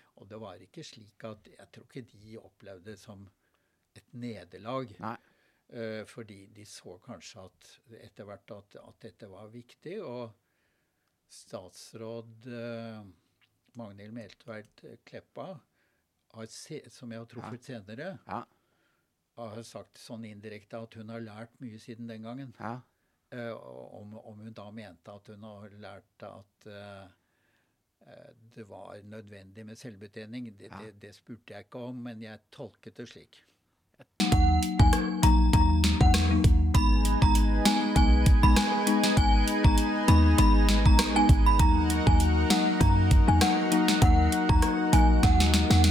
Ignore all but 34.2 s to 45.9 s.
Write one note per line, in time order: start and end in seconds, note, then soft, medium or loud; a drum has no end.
34.20 34.30 A#3 medium
34.20 34.30 D#4 medium
34.32 34.58 D#2 loud
34.32 34.50 F#3 medium
34.32 34.50 A#3 medium
34.32 34.50 D#4 loud
34.32 34.59 F#5 loud
34.32 kick loud
34.32 closed hi-hat medium
34.63 closed hi-hat medium
34.79 34.91 D#2 medium
34.79 35.20 F#3 medium
34.79 35.20 A#3 medium
34.79 35.20 D#4 medium
34.79 34.91 G#5 medium
34.79 kick loud
34.93 cross-stick medium
34.93 closed hi-hat medium
35.23 35.49 A#1 medium
35.23 35.51 F#3 medium
35.23 35.51 A#3 medium
35.23 35.51 D#4 medium
35.23 35.38 A#5 medium
35.23 closed hi-hat medium
35.53 35.94 D#2 loud
35.53 35.97 F#3 loud
35.53 35.97 A#3 medium
35.53 35.97 D#4 loud
35.53 35.68 A#5 medium
35.53 kick medium
35.53 closed hi-hat medium
35.84 snare medium
35.84 closed hi-hat medium
36.00 36.38 E2 loud
36.00 36.15 F#3 medium
36.00 36.15 A#3 medium
36.00 36.15 D#4 medium
36.00 36.13 F#5 medium
36.00 kick medium
36.14 cross-stick loud
36.14 snare loud
36.14 closed hi-hat medium
36.31 36.45 F#3 medium
36.31 36.45 A#3 medium
36.31 36.45 D#4 medium
36.44 36.70 D#2 medium
36.44 kick loud
36.44 closed hi-hat medium
36.74 37.15 G#1 loud
36.74 36.92 G#3 medium
36.74 36.92 B3 medium
36.74 36.92 D#4 loud
36.74 41.56 D#4 medium
36.74 41.56 G#4 medium
36.74 41.56 B4 medium
36.74 41.56 G#5 medium
36.74 37.01 B5 loud
36.74 kick loud
36.74 closed hi-hat medium
37.05 closed hi-hat medium
37.21 37.60 G#1 medium
37.21 37.62 G#3 medium
37.21 37.62 B3 medium
37.21 37.62 D#4 medium
37.21 37.34 A#5 medium
37.21 kick medium
37.35 closed hi-hat medium
37.65 37.94 G#3 medium
37.65 37.94 B3 medium
37.65 37.94 D#4 medium
37.65 37.80 G#5 medium
37.65 snare loud
37.65 closed hi-hat medium
37.95 38.37 B1 loud
37.95 38.39 G#3 loud
37.95 38.39 B3 medium
37.95 38.39 D#4 loud
37.95 38.11 G#5 medium
37.95 kick medium
37.95 closed hi-hat medium
38.26 kick loud
38.26 closed hi-hat medium
38.43 38.55 A#1 loud
38.43 38.83 G#3 medium
38.43 38.84 B3 medium
38.43 38.84 D#4 medium
38.43 38.55 B5 medium
38.56 39.01 G#5 medium
38.56 cross-stick loud
38.56 snare loud
38.56 closed hi-hat medium
38.86 39.15 G#3 medium
38.86 39.15 B3 medium
38.86 39.15 D#4 medium
38.86 closed hi-hat medium
39.04 snare medium
39.17 39.43 G#1 loud
39.17 39.35 G#3 loud
39.17 39.35 B3 medium
39.17 39.35 D#4 loud
39.17 39.44 G#5 loud
39.17 kick loud
39.17 closed hi-hat medium
39.48 closed hi-hat medium
39.64 39.76 G#1 medium
39.64 40.05 G#3 medium
39.64 40.05 B3 medium
39.64 40.05 D#4 medium
39.64 39.76 A#5 medium
39.64 kick loud
39.78 closed hi-hat medium
40.08 40.34 D#2 loud
40.08 40.36 G#3 medium
40.08 40.36 B3 medium
40.08 40.36 D#4 medium
40.08 40.23 B5 medium
40.08 closed hi-hat medium
40.38 40.87 G#1 loud
40.38 40.81 G#3 loud
40.38 40.82 B3 medium
40.38 40.82 D#4 loud
40.38 40.53 B5 medium
40.38 closed hi-hat medium
40.69 snare medium
40.69 closed hi-hat medium
40.85 41.23 A#1 medium
40.85 41.00 G#3 medium
40.85 41.00 B3 medium
40.85 41.00 D#4 medium
40.85 40.97 A#5 medium
40.85 kick medium
40.99 cross-stick loud
40.99 snare loud
40.99 closed hi-hat medium
41.16 41.30 G#3 medium
41.16 41.30 B3 medium
41.16 41.30 D#4 medium
41.16 41.28 G#5 medium
41.29 41.61 G#1 loud
41.29 kick loud
41.29 closed hi-hat medium
41.46 41.58 B5 medium
41.59 42.00 D#2 loud
41.59 41.77 F#3 medium
41.59 41.77 A#3 medium
41.59 45.91 D#4 medium
41.59 41.77 D#4 loud
41.59 45.91 F#4 medium
41.59 45.91 A#4 medium
41.59 45.91 F#5 medium
41.59 41.86 A#5 loud
41.59 kick loud
41.59 closed hi-hat medium
41.90 closed hi-hat medium
42.06 42.45 D#2 medium
42.06 42.47 F#3 medium
42.06 42.47 A#3 medium
42.06 42.47 D#4 medium
42.06 42.19 G#5 medium
42.06 kick medium
42.20 closed hi-hat medium
42.50 42.78 F#3 medium
42.50 42.78 A#3 medium
42.50 42.79 D#4 medium
42.50 42.65 F#5 medium
42.50 snare loud
42.50 closed hi-hat medium
42.80 43.22 F#2 loud
42.80 43.24 F#3 loud
42.80 43.24 A#3 medium
42.80 43.24 D#4 loud
42.80 42.96 A#5 medium
42.80 kick loud
42.80 closed hi-hat medium
43.11 kick loud
43.11 closed hi-hat medium
43.28 43.39 E2 medium
43.28 43.68 F#3 medium
43.28 43.68 A#3 medium
43.28 43.69 D#4 medium
43.28 43.40 G#5 medium
43.41 43.86 F#5 loud
43.41 cross-stick loud
43.41 snare loud
43.41 closed hi-hat medium
43.71 44.00 F#3 medium
43.71 44.00 A#3 medium
43.71 44.00 D#4 medium
43.71 closed hi-hat medium
43.88 snare medium
44.02 44.28 D#2 loud
44.02 44.19 F#3 medium
44.02 44.19 A#3 medium
44.02 44.20 D#4 loud
44.02 44.29 F#5 loud
44.02 kick loud
44.02 closed hi-hat medium
44.32 closed hi-hat medium
44.49 44.61 D#2 medium
44.49 44.90 F#3 medium
44.49 44.90 A#3 medium
44.49 44.90 D#4 medium
44.49 44.61 A#5 medium
44.49 kick loud
44.62 cross-stick medium
44.62 closed hi-hat medium
44.93 45.19 A#1 medium
44.93 45.21 F#3 medium
44.93 45.21 A#3 medium
44.93 45.21 D#4 medium
44.93 45.08 G#5 medium
44.93 closed hi-hat medium
45.23 45.64 D#2 loud
45.23 45.66 F#3 loud
45.23 45.66 A#3 medium
45.23 45.67 D#4 loud
45.23 45.38 F#5 medium
45.23 kick medium
45.23 snare medium
45.23 closed hi-hat medium
45.40 snare medium
45.54 snare medium
45.54 closed hi-hat medium
45.70 45.91 E2 loud
45.70 45.84 F#3 medium
45.70 45.85 A#3 medium
45.70 45.85 D#4 medium
45.70 45.82 F#5 medium
45.70 snare medium
45.84 snare loud
45.84 closed hi-hat medium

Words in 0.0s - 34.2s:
og, det var ikke slik at Jeg tror ikke de opplevde det som et nederlag. Uh, fordi de så kanskje at etter hvert at, at, dette var viktig. Og statsråd uh, Magnhild Meltveit Kleppa, har som jeg har truffet ja. senere, ja. Har sagt sånn indirekte at hun har lært mye siden den gangen. Ja. Uh, om, om, hun da mente at hun har lært at uh, det var nødvendig med selvbetjening, det, ja. det, det, spurte jeg ikke om, men jeg tolket det slik. Jeg